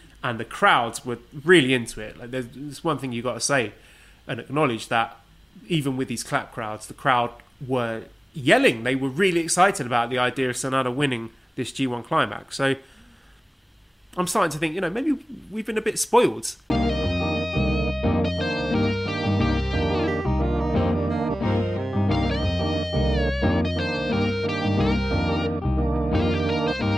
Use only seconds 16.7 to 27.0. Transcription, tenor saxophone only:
20.07 G4
20.26 D#4
20.42 F4
20.60 D#4
20.76 C4
20.95 G3
21.10 A#3
21.30 G3
21.44 F3
21.77 C3

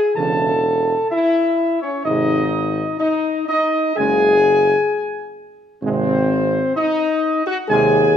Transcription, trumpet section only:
Already playing: G#5
0.16 A5
1.11 E5
1.82 C#5
2.05 D#5
3.00 D#5
3.49 D#5
3.97 G#5
5.84 C5
6.76 D#5
7.48 F#5
7.70 G#5

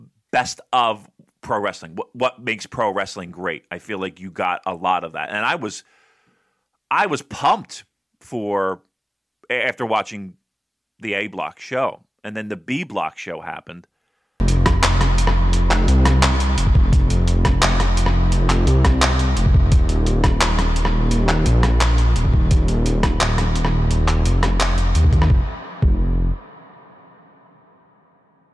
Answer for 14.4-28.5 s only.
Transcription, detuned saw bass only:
Already playing: F1
14.83 F1
15.88 C2
16.58 F1
16.93 F1
17.62 F1
18.67 C2
19.37 F1
19.72 D#1
20.42 D#1
21.46 A#1
22.16 D#1
22.51 D#1
23.21 D#1
24.25 F1
24.95 D#2
25.30 F1
25.83 F1

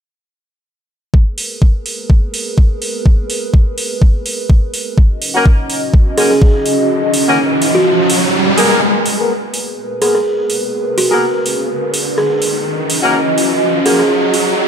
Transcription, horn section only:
5.35 A#3 C#4 F#4 A#4
6.18 A#3 C#4 F#4 A#4
7.27 A#3 C#4 F#4 A#4
8.58 A#3 B3 G#4 A#4
9.19 A#3 B3 G#4 A#4
10.02 A#3 B3 G#4 A#4
11.11 A#3 B3 G#4 A#4
13.03 A#3 C#4 F#4 A#4
13.86 A#3 C#4 F#4 A#4

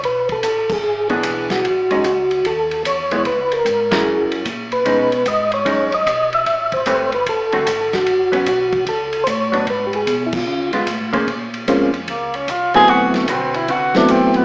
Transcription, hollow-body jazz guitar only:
1.10 E3 B3 D4 G#4
1.91 G#3 C#4 D#4
3.12 G#3 B3 E4
3.91 F#3 C#4 E4 A#4
4.85 G#3 C#4 D#4
5.65 G#3 C#4 D#4
6.87 A3 C4 G4 B4
7.53 D3 A3 C4 F#4
8.32 F#3 B3 C#4
9.52 F#3 B3 D4
10.73 G#3 B3 F4
11.13 A#3 C#4 G#4 C5
11.68 A#3 C#4 G#4 C5
12.74 D3 C4 F#4 B4
13.29 D3 C4 F#4 B4
13.69 D3 C4 F#4 B4

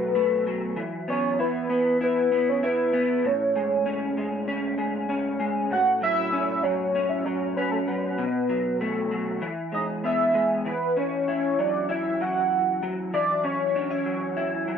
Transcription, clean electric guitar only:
Already playing: B2 F#3 A3
0.15 A3
0.47 F#3
0.76 E3
1.08 B3
1.39 E4
1.70 B3
2.01 E4
2.32 B3
2.63 E4
2.93 B3
3.24 A2
3.55 G#3
3.86 C#4
4.17 G#3
4.48 C#4
4.78 G#3
5.09 C#4
5.40 G#3
5.71 A2
6.01 F#3
6.32 C#4
6.64 F#3
6.95 C#4
7.26 F#3
7.57 C#4
7.88 F#3
8.18 B2
8.49 F#3
8.81 A3
9.11 F#3
9.42 E3
9.72 G#3
10.04 B3
10.34 G#3
10.65 E3
10.97 C#4
11.28 E4
11.59 F#3
11.89 E4
12.21 F#3
12.83 F#3
13.13 E3
13.44 C#4
13.75 D4
13.91 E4
14.06 F#3
14.37 E4
14.68 F#3

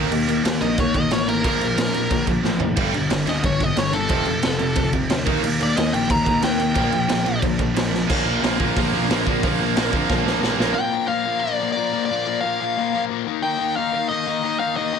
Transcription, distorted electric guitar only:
Already playing: A#3 D#4
0.10 D#3 A#3
0.27 D#3 A#3
0.44 D#3 A#3
0.61 D#3 A#3
0.78 D#3 A#3
0.95 D#3 A#3
1.11 D#3 A#3
1.28 D#3 A#3
1.44 A#2 F3 A#3
1.61 A#2 F3
1.78 A#2 F3
1.95 A#2 F3
2.11 A#2 F3
2.28 A#2 F3
2.45 A#2 F3
2.62 A#2 F3
2.77 G2 D3 G3
2.94 G2 D3
3.10 G2 D3
3.27 G2 D3
3.43 G2 D3
3.60 G2 D3
3.76 G2 D3
3.94 G2 D3
4.10 F2 C3 F3
4.27 F2 C3
4.42 F2 C3
4.59 F2 C3
4.76 F2 C3
4.93 F2 C3
5.11 F2 C3
5.26 D#3 A#3 D#4
5.43 D#3 A#3
5.60 D#3 A#3
5.76 D#3 A#3
5.94 D#3 A#3
6.10 D#3 A#3
6.27 D#3 A#3
6.43 D#3 A#3
6.59 D#3 A#3
6.76 A#2 F3 A#3
6.93 A#2 F3
7.10 A#2 F3
7.26 A#2 F3
7.43 A#2 F3
7.60 A#2 F3
7.76 A#2 F3
7.93 A#2 F3
8.10 A#2 F3 A#3
8.27 A#2 F3 A#3
8.43 A#2 F3 A#3
8.60 A#2 F3 A#3
8.76 A#2 F3 A#3
8.93 A#2 F3 A#3
9.11 A#2 F3 A#3
9.26 A#2 F3 A#3
9.44 A#2 F3 A#3
9.60 A#2 F3 A#3
9.76 A#2 F3 A#3
9.92 A#2 F3 A#3
10.09 A#2 F3 A#3
10.26 A#2 F3 A#3
10.41 A#2 F3 A#3
10.58 A#2 F3 A#3
10.75 A#2 F3 A#3
10.91 A#2 F3 A#3
11.08 A#2 F3 A#3
11.25 A#2 F3 A#3
11.43 A#2 F3 A#3
11.60 A#2 F3 A#3
11.76 A#2 F3 A#3
11.93 A#2 F3 A#3
12.09 A#2 F3 A#3
12.26 A#2 F3 A#3
12.43 A#2 F3 A#3
12.60 A#2 F3 A#3
12.77 A#2 F3 A#3
12.93 A#2 F3 A#3
13.10 A#2 F3 A#3
13.26 D#3 A#3 D#4
13.43 D#3 A#3 D#4
13.59 D#3 A#3 D#4
13.77 D#3 A#3 D#4
13.93 D#3 A#3 D#4
14.10 D#3 A#3 D#4
14.26 D#3 A#3 D#4
14.43 D#3 A#3 D#4
14.60 D#3 A#3 D#4
14.77 D#3 A#3 D#4
14.93 D#3 A#3 D#4

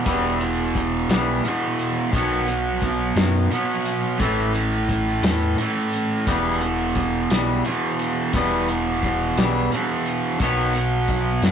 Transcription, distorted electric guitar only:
0.05 E2 B2 E3
1.43 E2 B2 E3
2.12 B2 F#3 B3
3.51 B2 F#3 B3
4.19 A2 E3 A3
5.58 A2 E3 A3
6.27 E2 B2 E3
7.65 E2 B2 E3
8.33 E2 B2 E3
9.72 E2 B2 E3
10.39 B2 F#3 B3

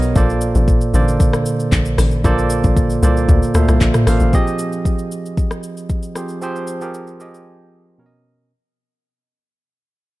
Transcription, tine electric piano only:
Already playing: B2 B3 A#4 C#5 D#5
0.15 A#2 A#3 A4 C5 D5
0.94 D3 A#3 A4 C5 D5
2.24 A#2 A#3 A4 C5 D5
3.02 A#2 A#3 A4 C5 D5
3.55 A#2 A#3 A4 C5 E5
3.63 F5
4.07 A#2 A#3 A4 C5 F5
4.33 F3 C4 G4 G#4 D#5
6.16 F3 C4 G4 G#4 C5
6.42 F3 C4 G4 G#4 C5
6.81 F3 C4 G4 G#4 A#4
7.20 F3 C4 G4 G#4 D#5
7.98 B2 B3 C#4 A#4 C#5
8.06 D#5

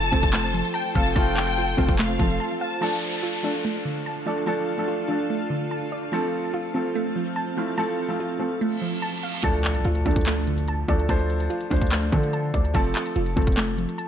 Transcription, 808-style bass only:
Already playing: F1
0.13 F1
0.23 F1
0.95 F1
1.16 F1
1.78 F1
1.89 F1
2.19 F1
9.44 D2
9.75 C2
9.85 D2
10.06 D2
10.89 D2
11.09 D2
11.71 D2
12.12 D3
12.54 D2
12.75 F1
13.16 F1
13.37 F1

